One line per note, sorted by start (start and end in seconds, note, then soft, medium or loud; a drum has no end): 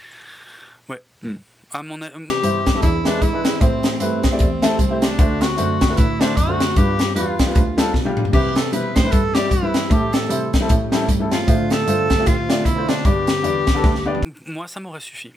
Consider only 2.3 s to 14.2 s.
2.30 2.63 C3 medium
2.30 3.60 E3 medium
2.30 2.82 B3 soft
2.30 2.82 C4 soft
2.30 2.79 G4 loud
2.30 2.82 G4 medium
2.43 2.77 G2 medium
2.43 2.60 G3 medium
2.43 2.61 C4 medium
2.43 2.61 E4 medium
2.43 2.61 C5 medium
2.43 closed hi-hat loud
2.66 kick medium
2.66 snare loud
2.66 closed hi-hat medium
2.74 2.83 G3 medium
2.74 2.83 C4 medium
2.74 2.83 E4 medium
2.74 2.83 A4 medium
2.82 3.16 E2 loud
2.82 3.42 E3 medium
2.82 3.61 B3 medium
2.82 3.61 D4 medium
2.82 3.08 E4 medium
2.82 3.61 G#4 medium
2.82 kick loud
2.82 closed hi-hat medium
3.05 3.18 G#3 medium
3.05 3.18 D4 medium
3.05 3.24 D4 medium
3.05 3.18 E4 medium
3.05 3.19 B4 medium
3.05 snare loud
3.05 closed hi-hat medium
3.22 3.55 G#2 medium
3.22 3.63 E4 medium
3.22 kick medium
3.22 closed hi-hat medium
3.33 3.49 G#3 medium
3.33 3.49 D4 medium
3.33 3.49 E4 medium
3.33 3.50 B4 medium
3.45 snare loud
3.45 closed hi-hat medium
3.61 3.95 A2 loud
3.61 4.20 A2 medium
3.61 5.18 E3 medium
3.61 3.84 A3 medium
3.61 6.74 A3 medium
3.61 4.00 C4 medium
3.61 5.18 C4 soft
3.61 3.85 E4 medium
3.61 3.85 G4 medium
3.61 5.18 G4 medium
3.61 3.85 C5 medium
3.61 kick loud
3.61 closed hi-hat medium
3.83 snare loud
3.83 closed hi-hat medium
4.00 4.34 G2 medium
4.00 4.18 A3 medium
4.00 5.04 C4 medium
4.00 4.18 E4 medium
4.00 4.19 G4 medium
4.00 4.19 B4 medium
4.00 closed hi-hat loud
4.23 kick medium
4.23 snare loud
4.23 closed hi-hat medium
4.31 4.46 A3 medium
4.31 4.46 E4 medium
4.31 4.46 G4 medium
4.31 4.47 D5 medium
4.39 4.74 E2 loud
4.39 kick loud
4.39 closed hi-hat medium
4.62 4.75 A3 medium
4.62 4.75 E4 medium
4.62 4.75 G4 medium
4.62 4.76 A4 loud
4.62 snare loud
4.62 closed hi-hat medium
4.79 5.13 C2 medium
4.79 kick medium
4.79 closed hi-hat medium
4.90 5.06 A3 medium
4.90 5.07 E4 medium
4.90 5.07 G4 medium
4.90 5.07 C5 medium
5.02 5.43 D4 loud
5.02 snare loud
5.02 closed hi-hat medium
5.18 5.52 D2 loud
5.18 5.77 D3 medium
5.18 6.76 D3 medium
5.18 5.42 A3 medium
5.18 6.76 C4 medium
5.18 5.42 D4 medium
5.18 5.42 F#4 medium
5.18 6.76 F#4 medium
5.18 5.43 C5 medium
5.18 kick loud
5.18 closed hi-hat medium
5.41 5.99 F#4 medium
5.41 snare loud
5.41 closed hi-hat medium
5.57 5.92 F#2 medium
5.57 5.75 A3 medium
5.57 5.75 D4 medium
5.57 5.76 F#4 medium
5.57 5.76 C5 medium
5.57 closed hi-hat loud
5.81 kick medium
5.81 snare loud
5.81 closed hi-hat medium
5.89 6.03 A3 medium
5.89 6.04 D4 medium
5.89 6.04 F#4 medium
5.89 6.04 B4 medium
5.97 6.31 A2 medium
5.97 6.22 E4 medium
5.97 kick loud
5.97 closed hi-hat loud
6.20 6.33 A3 medium
6.20 6.38 D4 medium
6.20 6.33 D4 medium
6.20 6.33 F#4 medium
6.20 6.34 C5 medium
6.20 snare loud
6.20 closed hi-hat loud
6.37 6.70 F#2 medium
6.37 6.78 F#4 medium
6.37 kick medium
6.37 closed hi-hat medium
6.48 6.64 A3 medium
6.48 6.64 D4 medium
6.48 6.64 F#4 medium
6.48 6.65 C5 medium
6.60 snare loud
6.60 closed hi-hat medium
6.76 7.10 G2 loud
6.76 7.35 G2 medium
6.76 7.00 G3 medium
6.76 9.88 B3 medium
6.76 8.32 D4 medium
6.76 7.00 D4 medium
6.76 8.33 F4 medium
6.76 7.00 F4 medium
6.76 11.44 G4 medium
6.76 7.15 G4 loud
6.76 7.01 B4 medium
6.76 kick loud
6.76 closed hi-hat medium
6.99 snare loud
6.99 closed hi-hat medium
7.15 7.49 E2 medium
7.15 7.33 G3 medium
7.15 7.33 D4 medium
7.15 7.84 F4 medium
7.15 7.34 F4 medium
7.15 7.34 B4 medium
7.15 closed hi-hat loud
7.39 kick medium
7.39 snare loud
7.39 closed hi-hat medium
7.46 7.61 G3 medium
7.46 7.61 D4 medium
7.46 7.61 F4 medium
7.46 7.61 B4 medium
7.55 7.89 D2 loud
7.55 kick loud
7.55 closed hi-hat medium
7.77 7.90 G3 medium
7.77 7.90 D4 medium
7.77 7.91 F4 medium
7.77 7.91 A4 loud
7.77 snare loud
7.77 closed hi-hat loud
7.94 8.28 B2 medium
7.94 kick medium
7.94 snare medium
8.05 8.21 G3 medium
8.05 8.21 D4 medium
8.05 8.22 F4 medium
8.05 8.22 G4 medium
8.05 high tom medium
8.17 mid tom medium
8.25 floor tom medium
8.33 8.67 C3 loud
8.33 8.92 C3 medium
8.33 11.44 E3 medium
8.33 8.57 G3 medium
8.33 10.67 C4 medium
8.33 8.57 C4 medium
8.33 8.57 E4 medium
8.33 8.59 G4 medium
8.33 8.58 B4 medium
8.33 kick loud
8.33 crash medium
8.55 8.73 A4 medium
8.55 snare loud
8.55 closed hi-hat medium
8.72 8.92 B2 medium
8.72 8.90 G3 medium
8.72 8.91 C4 medium
8.72 8.91 E4 medium
8.72 8.97 B4 medium
8.72 8.91 B4 medium
8.72 closed hi-hat medium
8.95 9.10 A2 loud
8.95 9.13 C5 medium
8.95 kick medium
8.95 snare loud
8.95 closed hi-hat medium
9.04 9.18 G3 medium
9.04 9.19 C4 medium
9.04 9.19 E4 medium
9.04 9.19 B4 medium
9.11 9.46 G2 loud
9.11 9.36 A4 medium
9.11 kick loud
9.11 closed hi-hat medium
9.35 9.48 G3 medium
9.35 9.48 C4 medium
9.35 9.48 E4 medium
9.35 9.52 G4 loud
9.35 9.48 D5 medium
9.35 snare loud
9.35 closed hi-hat medium
9.50 9.85 G2 medium
9.50 9.93 E4 medium
9.50 kick medium
9.50 closed hi-hat medium
9.63 9.79 G3 medium
9.63 9.79 C4 medium
9.63 9.79 E4 medium
9.63 9.79 B4 medium
9.74 snare loud
9.74 closed hi-hat medium
9.90 10.24 A2 loud
9.90 10.49 A2 medium
9.90 10.14 G3 medium
9.90 13.02 A3 medium
9.90 10.14 C4 medium
9.90 10.14 E4 medium
9.90 10.15 G4 medium
9.90 10.15 A4 medium
9.90 kick loud
9.90 closed hi-hat medium
10.13 10.53 A4 medium
10.13 snare loud
10.13 closed hi-hat medium
10.29 10.63 C3 medium
10.29 10.47 G3 medium
10.29 10.47 C4 medium
10.29 10.48 E4 medium
10.29 10.48 C5 medium
10.29 closed hi-hat loud
10.53 kick medium
10.53 snare medium
10.53 closed hi-hat medium
10.60 10.69 G3 medium
10.60 10.69 C4 medium
10.60 10.70 E4 medium
10.60 10.70 A4 medium
10.69 11.28 A2 medium
10.69 11.03 A2 loud
10.69 11.47 C#4 medium
10.69 kick loud
10.69 closed hi-hat loud
10.92 11.04 G3 medium
10.92 11.05 C#4 medium
10.92 11.05 E4 medium
10.92 11.05 A4 medium
10.92 snare loud
10.92 closed hi-hat medium
11.08 11.42 G2 medium
11.08 kick medium
11.08 closed hi-hat medium
11.20 11.36 G3 medium
11.20 11.36 C#4 medium
11.20 11.36 E4 medium
11.20 11.36 A4 medium
11.31 11.73 F4 medium
11.31 snare loud
11.31 closed hi-hat medium
11.47 11.81 A2 loud
11.47 12.06 A2 medium
11.47 14.25 D3 medium
11.47 11.71 A3 medium
11.47 11.71 D4 medium
11.47 13.03 F4 medium
11.47 11.72 F4 medium
11.47 13.03 C5 medium
11.47 11.72 C5 medium
11.47 kick loud
11.47 closed hi-hat medium
11.70 12.29 A4 loud
11.70 snare medium
11.70 closed hi-hat medium
11.86 12.20 G2 medium
11.86 12.04 A3 medium
11.86 12.05 D4 medium
11.86 12.05 F4 medium
11.86 12.05 C5 medium
11.86 closed hi-hat loud
12.10 kick medium
12.10 snare loud
12.10 closed hi-hat medium
12.18 12.32 A3 medium
12.18 12.32 D4 medium
12.18 12.33 F4 medium
12.18 12.33 G4 medium
12.26 12.60 A2 medium
12.26 12.67 F4 medium
12.26 kick loud
12.26 closed hi-hat medium
12.48 12.61 A3 medium
12.48 12.61 D4 medium
12.48 12.62 F4 medium
12.48 12.62 D5 medium
12.48 snare loud
12.48 closed hi-hat loud
12.65 12.99 B2 medium
12.65 12.90 E4 medium
12.65 kick medium
12.65 closed hi-hat medium
12.76 12.92 A3 medium
12.76 12.93 D4 medium
12.76 12.93 F4 medium
12.76 12.93 C5 medium
12.89 13.07 D4 medium
12.89 snare loud
12.89 closed hi-hat medium
13.05 13.38 G2 loud
13.05 13.64 G2 medium
13.05 14.25 G3 medium
13.05 13.28 B3 medium
13.05 14.25 B3 medium
13.05 13.28 D4 medium
13.05 14.25 G4 medium
13.05 13.28 G4 medium
13.05 14.23 G4 loud
13.05 13.29 D5 medium
13.05 kick loud
13.05 closed hi-hat medium
13.27 snare loud
13.27 closed hi-hat medium
13.43 13.83 E2 medium
13.43 13.61 B3 medium
13.43 13.61 D4 medium
13.43 13.61 G4 medium
13.43 13.62 D5 medium
13.43 closed hi-hat medium
13.67 kick medium
13.67 snare loud
13.67 closed hi-hat medium
13.74 13.89 B3 medium
13.74 13.89 D4 medium
13.74 13.89 G4 medium
13.74 13.90 A4 medium
13.84 14.17 D2 medium
13.84 kick loud
13.84 snare soft
13.95 snare soft
14.06 14.18 B3 medium
14.06 14.18 D4 medium
14.06 14.19 G4 medium
14.06 14.19 D5 medium
14.15 high tom medium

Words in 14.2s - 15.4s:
moi, ça m'aurait suffi.